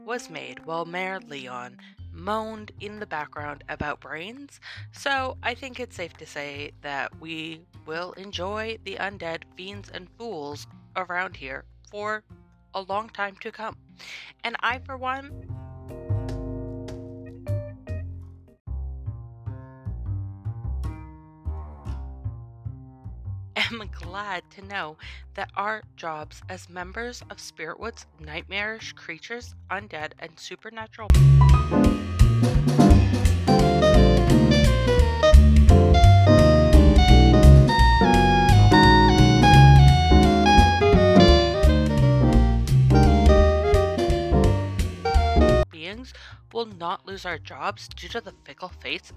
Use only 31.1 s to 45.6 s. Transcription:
31.14 C#2, hi-hat pedal, ride
31.41 B5
31.49 D#2, ride
31.54 D#6
31.71 F3 G#3 B3 D4
31.84 F2, ride
32.19 A#2, hi-hat pedal, ride
32.42 snare
32.54 D3
32.67 snare
32.78 G2 D#3 G#3 D4 F4, snare
32.90 G2, kick, crash
33.12 snare
33.24 F2, hi-hat pedal, ride
33.47 D3 G3 C4 F4 G5, snare, ride
33.58 D#2 F5, ride
33.82 D#5, snare
33.93 A#1 D3 G3 C4 F4, ride
33.97 D5
34.17 F4, ride
34.27 D2 C3 F3 A#3 D#4, hi-hat pedal, ride
34.33 A#4
34.51 D5, snare
34.63 A#1, hi-hat pedal, ride
34.67 C5
34.86 B4, snare
34.97 D#2 A#4, ride
35.23 D#5
35.32 D2, hi-hat pedal, ride
35.56 kick, ride
35.67 F2 D3 G3 C4 F4, ride
35.91 F5, kick
36.03 G2, ride
36.26 C3 F3 A#3 D#4 D#5
36.37 D#2, ride
36.73 D2 D#3 G#3 D4 G4, hi-hat pedal, ride
36.77 D5
36.85 A#1
36.96 G1 F#5, kick, ride
37.08 B1 E3 A3 D4 G4, ride
37.32 D#3 G#3 C#4 F#4 D#5
37.42 C#2, hi-hat pedal, ride
37.54 snare
37.67 A#5, snare
37.78 A#1, ride
38.01 F#3 B3 F4 A#4, muted upright bass stroke
38.05 G#5
38.13 F#1, ride
38.48 G#1, hi-hat pedal, ride
38.53 F#5
38.71 D#3 G#3 C#4 F#4 A#5, muted upright bass stroke, ride
38.83 A#1, ride
39.09 F#5
39.17 B1 D#3 G#3 C#4 F#4, ride
39.41 G#5, snare
39.51 C#2, snare, hi-hat pedal, ride
39.76 F#5, kick, ride
39.87 E2, ride
40.10 D#3 G#3 C#4 F#4, kick
40.21 D#2 F5, ride
40.46 G#5, snare
40.57 F2, snare, hi-hat pedal
40.80 G#4 F5, floor tom
40.92 F#2 F#4, mid tom
40.96 D#5
41.15 D#2 D3 G3 C4 F4, mid tom
41.20 D5
41.28 D#2, kick, crash
41.54 G4 D#5
41.63 D2 D#4, hi-hat pedal, ride
41.69 C5
41.86 D4 A#4, ride
41.97 C2, ride
42.02 D4 A#4
42.21 C3 F3 A#3 D#4 G4
42.32 A#1, ride
42.67 C2, hi-hat pedal, ride
42.90 G#3 D4 D#4 G4 A#4, ride
42.95 G5
43.03 D2, ride
43.07 A#4 F5
43.26 G4 D#5, kick, ride
43.38 D#2
43.63 G#4 F5
43.72 F2 G4 D#5, hi-hat pedal, ride
43.97 F4 D5, snare
44.08 D#2 F4 D5, ride
44.31 D3 G3 C4 D4 F4 A#4, kick
44.44 G2, ride
44.78 F2, hi-hat pedal, ride
45.05 A#4 G5
45.14 D#2 A#4 F5, ride
45.36 F3 A#3 D#4 G#4, kick
45.41 F#4 D#5
45.48 B1, ride

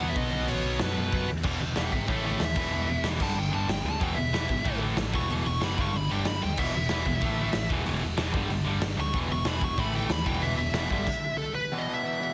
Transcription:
0.00 E2 B2 F#3 B3
0.09 E5
0.15 B1 D#5, kick, open hi-hat
0.33 B1
0.47 A1 B2 F#3 B3 C#5, open hi-hat
0.65 B1
0.79 F#2 B4, snare, open hi-hat
0.98 F#2
1.12 F#2, kick, open hi-hat
1.30 E2
1.43 E1 E2 B2 E3, kick, crash
1.60 E1 E2 B2 E3
1.76 E1 E2 B2 E3 E5 G5, snare, open hi-hat
1.92 G#1 E2 B2 E3 E5 G5, kick
2.07 A1 A2 E3 A3 C#5 E5, kick, open hi-hat
2.23 A2 E3 A3 C#5 E5
2.40 D#2 A2 E3 A3, snare, open hi-hat
2.44 E5
2.55 E1 E2 B2 E3, kick, crash
2.71 E1 E2 B2 E3
2.88 E1 E2 B2 E3
3.04 E1 E2 B2 E3, snare, open hi-hat
3.19 G1 G2 D3 G3 A5, kick, crash
3.36 G1 G2 D3 G3 G5
3.52 G1 G2 D3 G3 A5
3.68 G1 G2 D3 G3 G5, snare, open hi-hat
3.83 D2 G2 D3 G3 A5
4.00 E1 E2 B2 E3 G5, kick, open hi-hat
4.16 E1 E2 B2 E3 E5
4.32 E1 E2 B2 E3, snare, open hi-hat
4.49 G#1 E2 B2 E3, kick
4.64 A1 A2 E3 A3, kick, open hi-hat
4.80 A2 E3 A3
4.97 A1 A2 E3 A3, snare, open hi-hat
5.12 E1 E2 B2 E3 C#6, kick
5.29 E1 E2 B2 E3, open hi-hat
5.45 E1 E2 B2 E3 C#6
5.61 F#1 E2 B2 E3 B5, snare, open hi-hat
5.78 G1 G2 D3 G3 C#6, kick
5.93 G1 G2 D3 G3 B5, open hi-hat
6.10 G1 G2 D3 G3 G5
6.25 G1 G2 D3 G3 B5, snare, open hi-hat
6.43 D#2 G2 D3 G3 G5
6.57 E1 E2 B2 E3 E5, kick, crash
6.74 E1 E2 B2 E3 E5
6.89 E1 E2 B2 E3, snare, open hi-hat
7.06 E1 E2 B2 E3, kick
7.20 A1 A2 E3 A3, kick, open hi-hat
7.39 A2 E3 A3
7.43 A3
7.53 A1 A2 E3 A3, snare, open hi-hat
7.70 E1 E2 B2 E3, kick
7.85 E1 E2 B2 E3, open hi-hat
8.01 E1 E2 B2 E3
8.18 E1 E2 B2 E3, snare, open hi-hat
8.33 G1 G2 D3 G3, kick
8.50 G1 G2 D3 G3, open hi-hat
8.66 G1 G2 D3 G3
8.82 G1 G2 D3 G3, snare, open hi-hat
8.97 D2 G2 D3 G3 C#6
9.13 E1 E2 B2 E3, kick, open hi-hat
9.29 E1 E2 B2 E3 C#6
9.45 E1 E2 B2 E3 B5, snare, open hi-hat
9.60 E1 E2 B2 E3, kick
9.65 C#6
9.77 A1 A2 E3 A3 B5, kick, open hi-hat
9.92 A2 E3 A3 G5
10.08 D#2 A2 E3 A3 B5, snare, open hi-hat
10.25 E1 E2 B2 E3 G5, kick
10.42 E1 E2 B2 E3 E5, open hi-hat
10.57 E1 E2 B2 E3 E5
10.72 E1 B2 E3, snare, open hi-hat
10.77 E2
10.89 G1 G2 D3 G3, kick
11.07 kick, crash
11.38 A4
11.55 B4
11.72 E2 B2 E3
11.78 D#5
11.87 E2 B2 E3
11.94 E5
12.03 E2 B2 E3
12.20 E2 B2 E3

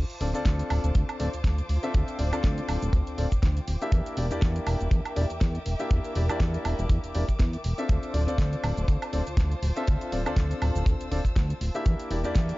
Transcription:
Already playing: F4 C5 A5 D6
0.10 closed hi-hat, cabasa
0.20 D1 C4 D4 F4 A4 D5, open hi-hat
0.33 D2 C4 D4 F4 A4 D5, closed hi-hat, cabasa
0.45 D2, kick, snare, closed hi-hat, cabasa
0.59 closed hi-hat, cabasa
0.70 D1, open hi-hat, high woodblock
0.84 D1, closed hi-hat, cabasa
0.95 D2, kick, closed hi-hat, cabasa
1.09 closed hi-hat, cabasa, high woodblock
1.19 D1 C4 D4 F4 A4 D5, open hi-hat
1.34 D2, closed hi-hat, cabasa
1.44 D2, kick, snare, closed hi-hat, cabasa
1.58 closed hi-hat, cabasa
1.69 D1, open hi-hat
1.83 C4 D4 F4 A4 E5, closed hi-hat, cabasa
1.94 D2 G5, kick, closed hi-hat, cabasa
2.08 closed hi-hat, cabasa
2.18 D1 C4 D4 F4 A4 D5, open hi-hat
2.32 D2 C4 D4 F4 A4 D5, closed hi-hat, cabasa, high woodblock
2.44 D2, kick, snare, closed hi-hat, cabasa
2.58 closed hi-hat, cabasa
2.69 D1, open hi-hat, high woodblock
2.82 D1, closed hi-hat, cabasa
2.93 D2, kick, closed hi-hat, cabasa
3.07 D1, closed hi-hat, cabasa
3.17 D1 C4 D4 F4 A4 D5, open hi-hat
3.32 D2, kick, closed hi-hat, cabasa
3.43 D2, kick, snare, closed hi-hat, cabasa
3.57 closed hi-hat, cabasa
3.68 D1, open hi-hat
3.81 A#3 D4 E4 G4 E5, closed hi-hat, cabasa
3.92 E2 A#4 E5 D6, kick, closed hi-hat, cabasa
4.06 closed hi-hat, cabasa
4.17 E1 A#3 D4 E4 G4 D5, open hi-hat
4.30 E2 A#3 D4 E4 G4 D5, closed hi-hat, cabasa
4.42 E2, kick, snare, closed hi-hat, cabasa
4.56 closed hi-hat, cabasa
4.67 E1, open hi-hat, high woodblock
4.81 E1, closed hi-hat, cabasa
4.91 E2, kick, closed hi-hat, cabasa
5.05 closed hi-hat, cabasa, high woodblock
5.16 E1 A#3 D4 E4 G4 D5, open hi-hat
5.30 E2, closed hi-hat, cabasa
5.41 E2, kick, snare, closed hi-hat, cabasa
5.55 closed hi-hat, cabasa
5.66 E1, open hi-hat
5.79 A#3 D4 E4 G4 E5, closed hi-hat, cabasa
5.91 E2, kick, closed hi-hat, cabasa
6.05 closed hi-hat, cabasa
6.15 E1 A#3 D4 E4 G4 D5, open hi-hat
6.28 E2 A#3 D4 E4 G4 D5, closed hi-hat, cabasa, high woodblock
6.40 E2, kick, snare, closed hi-hat, cabasa
6.54 closed hi-hat, cabasa
6.65 E1, open hi-hat, high woodblock
6.79 E1, closed hi-hat, cabasa
6.89 E2, kick, closed hi-hat, cabasa
7.04 E1, closed hi-hat, cabasa
7.14 E1 A#3 D4 E4 G4 D5, open hi-hat
7.29 E2, kick, closed hi-hat, cabasa
7.39 E2, kick, snare, closed hi-hat, cabasa
7.53 closed hi-hat, cabasa
7.64 E1, open hi-hat
7.78 C4 D4 F4 A4 E5, closed hi-hat, cabasa
7.89 D2 F4 C5 A5, kick, closed hi-hat, cabasa
8.03 closed hi-hat, cabasa
8.13 D1 C4 D4 F4 A4 D5, open hi-hat
8.27 D2 C4 D4 F4 A4 D5, closed hi-hat, cabasa
8.38 D2, kick, snare, closed hi-hat, cabasa
8.53 closed hi-hat, cabasa
8.64 D1, open hi-hat, high woodblock
8.77 D1, closed hi-hat, cabasa
8.88 D2, kick, closed hi-hat, cabasa
9.02 closed hi-hat, cabasa, high woodblock
9.12 D1 C4 D4 F4 A4 D5, open hi-hat
9.27 D2, closed hi-hat, cabasa
9.37 D2, kick, snare, closed hi-hat, cabasa
9.52 closed hi-hat, cabasa
9.63 D1, open hi-hat
9.76 C4 D4 F4 A4 E5, closed hi-hat, cabasa
9.87 D2 E6, kick, closed hi-hat, cabasa
10.01 closed hi-hat, cabasa
10.12 D1 C4 D4 F4 A4 D5, open hi-hat
10.25 D2 C4 D4 F4 A4 D5, closed hi-hat, cabasa, high woodblock
10.36 D2, kick, snare, closed hi-hat, cabasa
10.51 closed hi-hat, cabasa
10.62 D1, open hi-hat, high woodblock
10.76 D1, closed hi-hat, cabasa
10.86 D2, kick, closed hi-hat, cabasa
11.00 D1, closed hi-hat, cabasa
11.11 D1 C4 D4 F4 A4 D5, open hi-hat
11.25 D2, kick, closed hi-hat, cabasa
11.36 D2, kick, snare, closed hi-hat, cabasa
11.50 closed hi-hat, cabasa
11.61 D1, open hi-hat
11.75 A#3 D4 E4 G4 E5, closed hi-hat, cabasa
11.86 E2 A#4 E5 G5 D6, kick, closed hi-hat, cabasa
12.00 closed hi-hat, cabasa
12.10 E1 A#3 D4 E4 G4 D5, open hi-hat
12.24 E2 A#3 D4 E4 G4 D5, closed hi-hat, cabasa
12.35 E2, kick, snare, closed hi-hat, cabasa
12.49 closed hi-hat, cabasa

